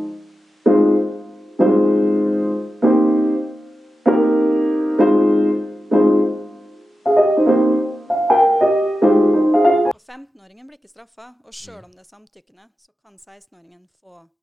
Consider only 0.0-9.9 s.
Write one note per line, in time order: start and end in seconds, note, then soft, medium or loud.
0.66 0.91 G#3 medium
0.66 0.91 C4 medium
0.66 0.92 D#4 medium
0.66 0.92 F4 medium
0.66 0.92 C5 medium
1.59 1.68 G3 medium
1.59 2.48 C4 medium
1.59 2.49 D#4 medium
1.59 2.49 F4 medium
1.59 2.49 C5 medium
1.65 2.51 G#3 medium
2.82 3.30 A#3 medium
2.82 3.31 C4 medium
2.82 3.31 D#4 medium
2.82 3.31 G4 medium
2.82 3.31 C5 medium
4.06 4.95 A#3 medium
4.06 4.96 C4 medium
4.06 4.96 D#4 medium
4.06 4.96 G4 medium
4.06 4.96 A#4 medium
4.99 5.47 G#3 medium
4.99 5.47 C4 medium
4.99 5.47 D#4 medium
4.99 5.47 F4 medium
4.99 5.48 C5 loud
5.91 6.17 G#3 medium
5.91 6.17 C4 medium
5.91 6.17 D#4 medium
5.91 6.18 F4 medium
5.91 6.18 C5 medium
7.06 7.17 G#4 soft
7.06 7.16 F5 medium
7.17 7.36 G4 medium
7.17 7.36 D#5 medium
7.37 7.46 D#4 medium
7.37 7.47 C5 medium
7.46 7.72 A#3 medium
7.46 7.72 C4 medium
7.46 7.72 D#4 medium
7.46 7.73 G4 medium
7.46 7.73 C5 medium
8.10 8.29 F5 medium
8.30 8.60 A#4 medium
8.30 8.59 G5 medium
8.61 8.91 G4 medium
8.61 8.90 D#5 medium
9.02 9.27 G#3 medium
9.02 9.27 D#4 medium
9.02 9.27 F4 medium
9.02 9.27 G4 medium
9.02 9.27 C5 medium
9.34 9.53 D#4 medium
9.34 9.53 C5 medium
9.54 9.83 G#4 soft
9.54 9.63 F5 medium
9.64 9.72 F4 medium
9.64 9.71 F5 medium
9.85 9.91 C5 medium
9.85 9.91 G#5 medium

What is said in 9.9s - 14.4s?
Og 15-åringen blir ikke straffa, og sjøl om det er samtykkende, så kan 16-åringen få